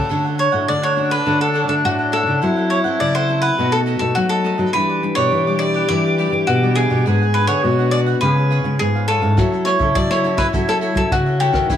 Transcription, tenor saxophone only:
0.10 D4
2.42 E4
3.58 F#4
4.74 G4
7.06 G#4
7.63 F#4
8.22 G#4
9.39 E4
11.12 F#4
11.70 E4

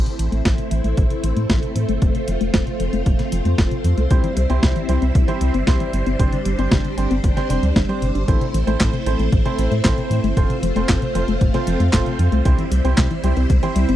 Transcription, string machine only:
Already playing: A3 C4 E4 C5
2.02 F4
4.10 G3 E4
6.19 D4
8.28 A3 C4 E4
10.37 A3 F4
12.45 G3 E4 C5

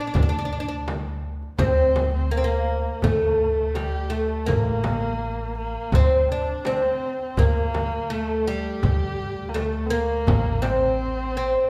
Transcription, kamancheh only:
Already playing: D4
1.59 C4
2.14 C4
2.31 A#3
2.45 A#3
3.02 A3
3.75 G4
4.12 A3
4.50 A#3
5.58 A#3
5.96 C4
6.31 D4
6.68 C4
6.74 D4
6.82 C4
7.22 C4
7.41 A#3
8.14 A3
8.48 G4
9.49 A#3
9.56 A3
9.86 C4
9.94 A#3
10.64 C4

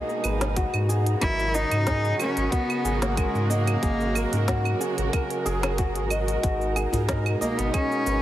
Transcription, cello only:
1.21 E4
1.54 D#4
2.19 C#4
2.51 B3
3.01 A#3
3.16 G#3
3.49 A#3
7.41 A#3
7.58 B3
7.73 C#4

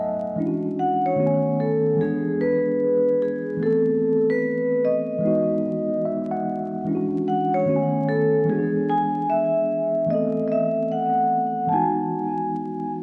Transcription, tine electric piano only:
Already playing: D#5 E5 F#5 G#5
0.36 E3 G#3 C#4 D4
0.40 E4
0.46 F#4
1.16 D#3 A3 B3 C#4
1.20 F#4
1.26 G#5
1.95 E3 G#3
1.99 B3 D4
2.03 G#4
3.57 E3 A3
3.61 B3 C4
3.66 A4
5.19 E3 G#3
5.23 B3 D#4
5.27 F#4
6.05 E5
6.31 F#5
6.84 E3 G#3 C#4 D4
6.89 E4
6.95 F#4
7.66 D#3 A3 B3 C#4
7.70 F#4
7.76 G#5
8.44 E3 G#3
8.48 B3 D4
8.52 F#4
8.59 G#4
10.06 E3 A3
10.10 B3 C4
10.14 A4
11.67 E3 G#3
11.71 B3 D#4
11.75 F#4

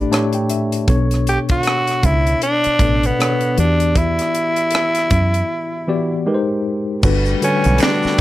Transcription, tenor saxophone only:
Already playing: D4
1.28 G4
1.51 F#4
2.05 E4
2.43 D4
3.06 B3
3.59 D4
3.97 E4
7.44 C#4
7.82 D4

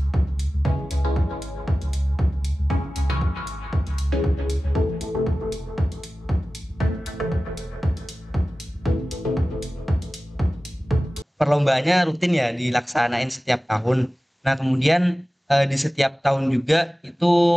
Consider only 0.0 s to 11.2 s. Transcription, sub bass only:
0.14 C#2
0.53 C#2
0.91 C#2
1.30 G#1
1.82 C#2
2.19 C#2
2.58 C#2
2.96 C#2
3.35 G#1
3.87 C#2
4.24 C#2
4.64 C#2
5.01 A1
5.40 E1
5.92 A1
6.29 A1
6.69 A1
7.06 A1
7.46 E1
7.97 A1
8.34 A1
8.74 A1
9.11 A1
9.51 E1
10.02 A1
10.39 A1
10.79 A1
11.16 A1

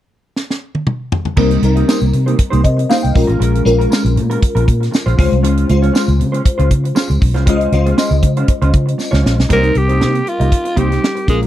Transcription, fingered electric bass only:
1.37 C2
1.62 C2
2.02 C2
2.14 C3
2.53 C2
2.64 C3
3.04 C2
3.16 A#1
3.29 A1
3.40 A#1
3.66 A#1
4.04 A#1
4.16 A#2
4.55 A#1
4.68 A#2
5.06 A#1
5.19 C#2
5.32 C2
5.44 C#2
5.70 C#2
6.08 C#2
6.20 C#3
6.59 C#2
6.71 C#3
7.10 C#2
7.22 B1
7.35 C2
7.47 C#2
7.72 C#2
8.11 C#2
8.23 C#3
8.62 C#2
8.74 C#3
9.13 C#2
9.25 A#1
9.39 B1
9.50 C2
9.75 C2
10.01 C3
10.40 C2
10.77 C2
11.28 A#1

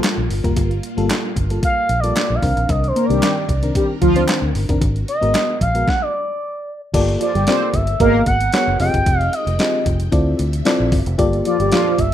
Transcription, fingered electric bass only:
0.17 A#1
0.30 G1
0.44 F1
0.57 G1
0.98 G1
1.36 G1
1.89 A#1
2.30 A#1
2.43 C2
2.57 A#1
2.69 C2
3.10 C2
3.49 C2
4.02 D2
4.42 D2
4.55 G1
4.69 F1
4.81 G#1
5.22 G#1
5.61 A#1
6.94 G1
7.35 G1
7.74 G1
8.00 G#1
8.27 G#1
8.67 F#1
8.80 F1
8.94 G1
9.07 F1
9.47 F1
9.86 F1
10.13 D2
10.39 D2
10.80 A#1
10.92 G1
11.06 F1
11.19 G1
11.60 G1
11.99 G1

